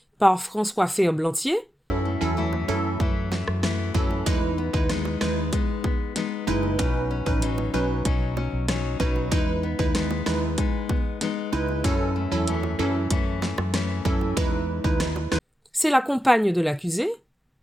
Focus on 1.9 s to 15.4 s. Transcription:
Already playing: fretless electric bass F#2, nylon-string guitar F#2 E4
2.05 nylon-string guitar A3
2.21 fretless electric bass E2, synth pluck F#3 C#4 E4 A4
2.37 nylon-string guitar E3 A3 E4
2.53 high bongo
2.68 fretless electric bass F#2, nylon-string guitar E3, synth pluck F#3 C#4 E4 A4, high bongo, low bongo
3.00 fretless electric bass F#2, nylon-string guitar E3 A3 E4, kick, high bongo
3.32 nylon-string guitar A3, snare, high bongo
3.47 fretless electric bass F#2, cross-stick
3.63 nylon-string guitar E3 A3 E4, cross-stick, snare
3.94 fretless electric bass F#2, nylon-string guitar E3, synth pluck F#3 C#4 E4 A4, kick, low bongo
4.11 high bongo
4.26 fretless electric bass E2, synth pluck G#3 D#4 E4 B4, nylon-string guitar D#4, kick, closed hi-hat, high bongo
4.58 nylon-string guitar B3
4.73 fretless electric bass D#2, synth pluck G#3 D#4 E4 B4, kick
4.89 nylon-string guitar G#3 B3 D#4, cross-stick, snare, closed hi-hat
5.05 high bongo
5.21 fretless electric bass D#2, synth pluck G#3 D#4 E4 B4, nylon-string guitar G#3, cross-stick, snare, high bongo, low bongo
5.53 nylon-string guitar G#3 B3 D#4, kick, closed hi-hat, high bongo
5.84 nylon-string guitar B3, kick, high bongo
6.16 nylon-string guitar G#3 B3 D#4, snare, closed hi-hat
6.47 fretless electric bass F#1, synth pluck G#3 D#4 E4 B4, nylon-string guitar G#3, low bongo
6.63 high bongo
6.79 nylon-string guitar B2 D#4, synth pluck F#3 C#4 D#4 B4, kick, closed hi-hat, high bongo
7.11 nylon-string guitar C#4
7.26 fretless electric bass A1, synth pluck F#3 C#4 D#4 B4, kick
7.42 nylon-string guitar F#3 C#4 D#4, closed hi-hat
7.58 high bongo
7.73 fretless electric bass B1, synth pluck F#3 C#4 D#4 B4, nylon-string guitar F#3, high bongo, low bongo
8.05 fretless electric bass B1, nylon-string guitar F#3 C#4 D#4, kick, closed hi-hat, high bongo
8.37 nylon-string guitar C#4, high bongo
8.53 fretless electric bass B1
8.68 nylon-string guitar F#3 C#4 D#4, cross-stick, snare, closed hi-hat
9.00 fretless electric bass B1, synth pluck F#3 C#4 D#4 B4, nylon-string guitar F#3, kick, low bongo
9.16 high bongo
9.31 fretless electric bass E2, synth pluck G#3 D#4 E4 B4, nylon-string guitar D#4, kick, closed hi-hat, high bongo
9.63 nylon-string guitar B3
9.79 fretless electric bass D#2, synth pluck G#3 D#4 E4 B4, kick
9.95 nylon-string guitar G#3 B3 D#4, cross-stick, snare, closed hi-hat
10.11 high bongo
10.26 fretless electric bass D#2, synth pluck G#3 D#4 E4 B4, nylon-string guitar G#3, cross-stick, snare, high bongo, low bongo
10.58 nylon-string guitar G#3 B3 D#4, kick, closed hi-hat, high bongo
10.89 nylon-string guitar B3, kick, high bongo
11.21 nylon-string guitar G#3 B3 D#4, snare, closed hi-hat
11.52 fretless electric bass C#2, synth pluck G#3 D#4 E4 B4, nylon-string guitar G#3, low bongo
11.68 high bongo
11.84 nylon-string guitar F#2 C#4, fretless electric bass F#2, synth pluck F#3 C#4 E4 A4, kick, closed hi-hat, high bongo
12.16 nylon-string guitar A3
12.31 fretless electric bass E2, synth pluck F#3 C#4 E4 A4
12.47 nylon-string guitar E3 A3 C#4, closed hi-hat
12.63 high bongo
12.79 fretless electric bass F#2, nylon-string guitar E3, synth pluck F#3 C#4 E4 A4, high bongo, low bongo
13.10 fretless electric bass F#2, nylon-string guitar E3 A3 C#4, kick, closed hi-hat, high bongo
13.42 nylon-string guitar A3, snare, high bongo
13.58 fretless electric bass F#2, cross-stick, high bongo
13.74 nylon-string guitar E3 A3 C#4, cross-stick, snare, closed hi-hat
14.05 fretless electric bass F#2, nylon-string guitar E3, synth pluck F#3 C#4 E4 A4, kick, low bongo
14.21 high bongo
14.37 fretless electric bass E2, synth pluck G#3 D#4 E4 B4, kick, closed hi-hat, high bongo
14.84 fretless electric bass D#2, synth pluck G#3 D#4 E4 B4, kick
15.00 cross-stick, snare, closed hi-hat
15.16 high bongo
15.31 fretless electric bass D#2, synth pluck G#3 D#4 E4 B4, cross-stick, snare, high bongo, low bongo

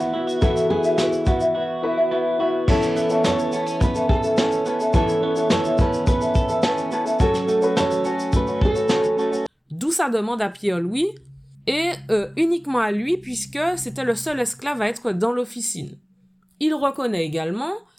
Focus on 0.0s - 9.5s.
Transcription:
Already playing: clean electric guitar E3 B3 E4 F#4, upright piano B3 E4 F#4 E5, ukulele E4 F#4 B4 E5, nylon-string guitar F#4
0.00 shaker
0.13 upright piano B3 E4 F#4 E5, clean electric guitar E4, ukulele E4 F#4 B4 E5
0.27 clean electric guitar F#4, shaker
0.41 clean electric guitar E3, upright piano B3 E4 F#4 E5, ukulele E4 F#4 B4 E5, nylon-string guitar A4, kick, shaker
0.57 shaker
0.70 clean electric guitar B3, ukulele E4 F#4 B4 E5, nylon-string guitar G#4
0.84 ukulele E4 F#4 E5, shaker
0.98 clean electric guitar E4, ukulele E4 F#4 B4 E5, snare, shaker
1.13 shaker
1.26 clean electric guitar B3, ukulele E4 F#4 B4 E5, nylon-string guitar F#4, kick, shaker
1.40 ukulele E4 F#4 E5, shaker
1.55 ukulele E4 F#4 B4 E5, clean electric guitar F#4
1.82 upright piano B3 E4 F#4 B4, clean electric guitar E4, ukulele E4 F#4 B4
1.86 ukulele E5
1.97 ukulele E4 F#4 E5
2.11 clean electric guitar B3, ukulele E4 F#4 B4 E5
2.38 upright piano B3 E4 F#4 E5, ukulele E4 F#4 B4 E5, clean electric guitar F#4
2.67 clean electric guitar E3, upright piano B3 C#4 E4 A4 C#5, ukulele C#4 E4 A4 B4, nylon-string guitar A4, kick, crash
2.82 snare, shaker
2.95 upright piano B3 C#4 E4 A4 E5, clean electric guitar B3, shaker
3.09 upright piano B3 C#4 E4 A4 C#5, ukulele C#4 E4 A4, shaker
3.24 ukulele C#4 E4 A4 B4, clean electric guitar A4, nylon-string guitar C#5, snare, shaker
3.39 shaker
3.52 clean electric guitar B3, ukulele C#4 E4 A4 B4, shaker
3.67 clean electric guitar C#4, shaker
3.81 clean electric guitar B3, nylon-string guitar B4, kick, shaker
3.95 ukulele C#4 E4 A4, shaker
4.09 clean electric guitar A4, nylon-string guitar A4, kick
4.23 ukulele C#4 E4 A4, shaker
4.37 clean electric guitar C#4, ukulele C#4 E4 A4 B4, snare, shaker
4.52 shaker
4.66 clean electric guitar B3, ukulele C#4 E4 A4 B4, shaker
4.80 ukulele C#4 E4 A4, shaker
4.93 clean electric guitar E3, upright piano B3 C#4 E4 A4 C#5, ukulele C#4 E4 A4 B4, nylon-string guitar A4, kick, shaker
5.09 shaker
5.21 upright piano B3 C#4 E4 A4 C#5, clean electric guitar B3
5.35 upright piano B3 C#4 E4 A4 C#5, ukulele C#4 E4 A4, shaker
5.50 ukulele C#4 E4 A4 B4, clean electric guitar A4, nylon-string guitar C#5, snare, shaker
5.65 ukulele C#4 E4 A4, shaker
5.78 clean electric guitar C#4, ukulele C#4 E4 A4 B4, nylon-string guitar B4, kick, shaker
5.93 shaker
6.07 clean electric guitar B3, nylon-string guitar B4, kick, shaker
6.21 ukulele C#4 E4 A4, shaker
6.35 clean electric guitar A4, kick, shaker
6.49 ukulele C#4 E4 A4, shaker
6.62 ukulele C#4 E4 A4 B4, clean electric guitar C#4, snare, shaker
6.77 shaker
6.91 clean electric guitar B3, ukulele C#4 E4 A4 B4, shaker
7.05 ukulele C#4 E4 A4, shaker
7.19 clean electric guitar F#3, upright piano C#4 F#4 A4, ukulele C#4 F#4 A4 C#5, kick, shaker
7.23 nylon-string guitar A4
7.34 snare, shaker
7.47 clean electric guitar A3, upright piano C#4 F#4 A4, shaker
7.62 upright piano C#4 F#4 B4, ukulele C#4 F#4 C#5, shaker
7.77 ukulele C#4 F#4 A4 C#5, clean electric guitar A4, nylon-string guitar C#5, snare, shaker
7.91 shaker
8.05 clean electric guitar C#4, ukulele C#4 F#4 A4 C#5, shaker
8.19 shaker
8.33 clean electric guitar A3, nylon-string guitar B4, kick, shaker
8.47 ukulele C#4 F#4 C#5, shaker
8.62 clean electric guitar A4, nylon-string guitar A4, kick
8.75 ukulele C#4 F#4 C#5, shaker
8.89 ukulele C#4 F#4 A4 C#5, clean electric guitar C#4, snare, shaker
9.04 shaker
9.17 clean electric guitar A3, ukulele C#4 F#4 A4 C#5, shaker
9.32 ukulele C#4 F#4 C#5, shaker

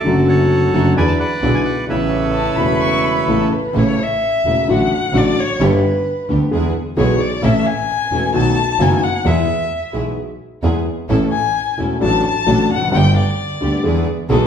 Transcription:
Already playing: bandoneon A4 D5
0.04 double bass F#1, grand piano F#2 D3 F#3 A3 C#4 F#4, string section C#4 F#4
0.28 bandoneon A4 C#5 F#5
0.73 double bass F#1, grand piano F#2 D3 F#3 A3 C#4 F#4, string section C#4 D4 F#4
0.96 grand piano E2 D3 E3 G#3 B3 E4, double bass E2, string section D4 E4 G#4, bandoneon B4 D5 G#5
1.07 bandoneon A5
1.20 bandoneon B4 D5 F#5
1.42 double bass B1, grand piano B1 B2 D3 G#3 B3 E4, string section D4 E4 G#4
1.55 bandoneon G#5
1.65 bandoneon F#5
1.87 double bass A1, grand piano A1 A2 C#3 A3 B3, string section B3 C#4 A4, bandoneon B4 C#5 E5
1.91 grand piano E4
2.34 violin A5
2.56 double bass E1, grand piano E1 E2 C#3 A3 B3 E4, string section B3 C#4 A4, violin B5
2.81 violin C#6
3.04 violin B5
3.27 double bass A1, grand piano A1 A2 C#3 A3 B3 E4, string section B3 C#4 A4, violin A4
3.53 violin B4
3.74 grand piano A1 A2 C#3 E3 A3 E4, double bass A1, string section A3 C#4 E4, violin C#5
4.03 violin E5
4.44 double bass E1, grand piano E1 E2 C#3 E3 A3 E4, string section A3 C#4 E4
4.68 double bass A1, grand piano A1 A2 D3 F#3 A3 F#4, string section A3 D4 F#4
4.72 violin F#5
5.13 double bass A1, grand piano A1 A2 D3 F#3 A3 F#4, string section A3 D4 F#4
5.17 violin D5
5.40 violin C#5
5.60 double bass G1, grand piano G1 G2 D3 G3 B3 G4, string section B3 D4 G4
5.64 violin B4
6.29 grand piano D2 D3 G3 B3 G4, double bass D2, string section B3 D4 G4
6.50 grand piano E2 E3 G#3 B3 G#4, double bass E2, string section B3 E4 G#4
6.97 grand piano B1 B2 E3 G#3 B3 G#4, double bass B1, string section B3 E4 G#4, violin C#5
7.20 violin D5
7.42 grand piano A1 A2 E3 A3 C#4 A4, double bass A1, string section C#4 E4 A4, violin E5
7.67 violin G#5
8.11 double bass E1, grand piano E1 E2 E3 A3 C#4 A4, string section C#4 E4 A4
8.33 grand piano B1 B2 D#3 A3 B3 F#4, double bass B1, string section B3 D#4 A4, violin A5
8.79 grand piano F#1 F#2 D#3 A3 B3 F#4, double bass F#1, string section B3 D#4 A4, violin G#5
9.03 violin F#5
9.25 double bass E2, grand piano E2 E3 G#3 B3 G#4, string section B3 E4 G#4, violin E5
9.93 grand piano B1 B2 E3 G#3 B3 G#4, double bass B1, string section B3 E4 G#4
10.62 double bass E2, grand piano E2 E3 G#3 B3 G#4, string section B3 E4 G#4
11.09 grand piano A1 A2 E3 A3 C#4 A4, double bass A1, string section C#4 E4 A4
11.32 violin G#5
11.78 grand piano E1 E2 E3 A3 C#4 A4, double bass E1, string section C#4 E4 A4
12.00 grand piano A1 A2 F#3 A3 D4 A4, double bass A1, string section D4 F#4 A4, violin A5
12.26 violin A5
12.46 grand piano A1 A2 F#3 A3 D4 A4, double bass A1, string section D4 F#4 A4
12.70 double bass F1, violin F#5
12.75 grand piano E2
12.80 grand piano F2
12.86 grand piano F#2
12.92 grand piano G1 G2 D3 G3 B3 G4, double bass G1, string section B3 D4 G4
12.96 violin G5
13.17 violin D5
13.61 grand piano D2 D3 G3 B3 G4, double bass D2, string section B3 D4 G4
13.83 grand piano E2 E3 G#3 B3 G#4, double bass E2, string section B3 E4 G#4
14.29 grand piano B1 B2 E3 G#3 B3 G#4, double bass B1, string section B3 E4 G#4, violin A4

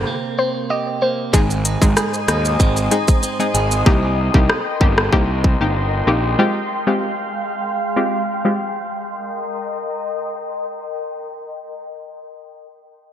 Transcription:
Already playing: clean electric guitar C3 C4 G4
0.07 clean electric guitar A#3
0.38 clean electric guitar C4, synth pluck C5
0.70 clean electric guitar G4, synth pluck D#5
1.02 clean electric guitar A#3, synth pluck C5
1.33 picked electric bass G#1, clean electric guitar G#2 G#4, synth pluck G#3 C4 D#4 G#4, ambient pad C5 D#5 G#5 D#6, kick, shaker
1.50 shaker
1.65 clean electric guitar D#4, closed hi-hat, shaker
1.81 picked electric bass G#1, synth pluck G#3 C4 D#4 G#4, kick, shaker
1.96 clean electric guitar G#4, cross-stick, shaker
2.14 shaker
2.28 picked electric bass D#2, clean electric guitar D#4, cross-stick, closed hi-hat, shaker
2.45 shaker
2.60 picked electric bass G#1, clean electric guitar C4, kick, shaker
2.77 shaker
2.91 synth pluck G#3 C4 D#4 G#4, clean electric guitar D#4, closed hi-hat, shaker
3.08 kick, shaker
3.23 clean electric guitar C4, shaker
3.39 synth pluck G#3 C4 D#4 G#4, shaker
3.54 picked electric bass G#1, clean electric guitar G#4, closed hi-hat, shaker
3.71 shaker
3.86 picked electric bass C2, synth pluck A#3 C4 D#4 G4, ambient pad A#4 G5 C6, kick
4.34 picked electric bass C2, synth pluck A#3 C4 D#4 G4, kick
4.50 cross-stick
4.81 picked electric bass G1, synth pluck A#3 C4 D#4 G4, kick
4.98 cross-stick
5.12 picked electric bass C2, synth pluck A#3 C4 D#4 G4, kick
5.44 kick
5.61 picked electric bass G1, synth pluck A#3 C4 D#4 G4
6.07 picked electric bass A#1, synth pluck A#3 C4 D#4 G4
6.39 synth pluck G#3 C4 F4 G4, ambient pad G#3 F5
6.87 synth pluck G#3 C4 F4 G4
7.96 synth pluck G#3 C4 F4 G4
8.45 synth pluck G#3 C4 F4 G4
8.91 ambient pad A#4 D#5

